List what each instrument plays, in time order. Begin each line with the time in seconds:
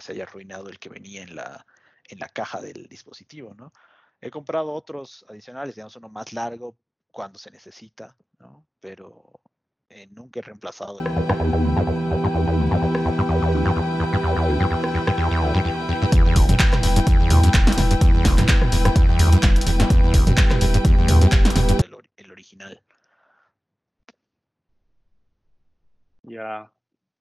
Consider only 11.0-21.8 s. Already playing: analog synth pad E3 B3 G4, string section E4 B4 G5
11.06 cross-stick
11.16 acid bass E2
11.29 acid bass G2, cross-stick
11.40 acid bass E2
11.53 acid bass E2
11.63 acid bass D2
11.77 acid bass F#2
11.87 acid bass E2
12.11 acid bass E2
12.24 acid bass G2
12.34 acid bass E2
12.47 acid bass E2
12.58 acid bass D2
12.71 acid bass F#2
12.82 acid bass E2
12.95 cross-stick
13.05 acid bass E2
13.18 acid bass G2
13.29 acid bass E2
13.42 acid bass E2
13.53 acid bass D2
13.66 acid bass F#2
13.76 acid bass E2
14.00 acid bass E2
14.13 acid bass G2
14.23 acid bass E2
14.36 acid bass E2
14.47 acid bass D2
14.60 acid bass F#2
14.71 acid bass E2
14.84 cross-stick
14.94 acid bass E2
15.07 acid bass G2, cross-stick
15.18 acid bass E2
15.31 acid bass E2
15.41 acid bass D2
15.55 acid bass F#2
15.65 acid bass E2
15.89 acid bass E2
16.02 acid bass G2
16.12 acid bass E2, analog synth pad G3 B3 E4, kick, closed hi-hat
16.25 acid bass E2
16.36 analog synth bass E1, acid bass D2, kick, open hi-hat
16.49 acid bass F#2, closed hi-hat, mid tom
16.59 acid bass E2, kick, clap, closed hi-hat
16.73 cross-stick, clap, mid tom
16.83 analog synth bass E1, acid bass E2, open hi-hat
16.96 acid bass G2, closed hi-hat
17.07 acid bass E2, kick, closed hi-hat
17.20 acid bass E2
17.30 acid bass D2, analog synth bass E2, mid tom, open hi-hat
17.44 acid bass F#2, closed hi-hat
17.54 analog synth bass E1, acid bass E2, kick, clap, closed hi-hat
17.67 snare, closed hi-hat
17.72 closed hi-hat
17.78 analog synth bass E1, acid bass E2, snare, mid tom, open hi-hat
17.91 acid bass G2, closed hi-hat
18.01 acid bass E2, kick, closed hi-hat
18.14 acid bass E2
18.25 analog synth bass E1, acid bass D2, kick, snare, open hi-hat
18.38 acid bass F#2, clap, closed hi-hat, mid tom
18.48 acid bass E2, kick, clap, closed hi-hat
18.62 cross-stick, mid tom
18.72 analog synth bass E1, acid bass E2, open hi-hat
18.85 acid bass G2, cross-stick, closed hi-hat
18.96 acid bass E2, kick, closed hi-hat
19.09 acid bass E2
19.19 acid bass D2, analog synth bass E2, open hi-hat
19.33 acid bass F#2, closed hi-hat
19.43 analog synth bass E1, acid bass E2, kick, snare, clap, closed hi-hat
19.56 closed hi-hat
19.61 closed hi-hat
19.67 analog synth bass E1, acid bass E2, open hi-hat
19.80 acid bass G2, snare, closed hi-hat
19.90 acid bass E2, analog synth pad G4, kick, closed hi-hat
20.03 acid bass E2
20.14 analog synth bass E1, acid bass D2, kick, open hi-hat
20.27 acid bass F#2, closed hi-hat, mid tom
20.37 acid bass E2, kick, clap, closed hi-hat
20.51 cross-stick, clap, mid tom
20.61 analog synth bass E1, acid bass E2, open hi-hat
20.74 acid bass G2, closed hi-hat
20.85 acid bass E2, kick, closed hi-hat
20.98 acid bass E2
21.08 acid bass D2, analog synth bass E2, mid tom, open hi-hat
21.21 acid bass F#2, closed hi-hat
21.32 analog synth bass E1, acid bass E2, kick, clap, closed hi-hat
21.45 snare, closed hi-hat
21.50 closed hi-hat
21.56 analog synth bass E1, acid bass E2, snare, mid tom, open hi-hat
21.69 acid bass G2, closed hi-hat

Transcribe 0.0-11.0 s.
se haya arruinado el que venía en la, en la caja del dispositivo, ¿no? He comprado otros adicionales, digamos, uno más largo cuando se necesita, ¿no? Pero eh, nunca he reemplazado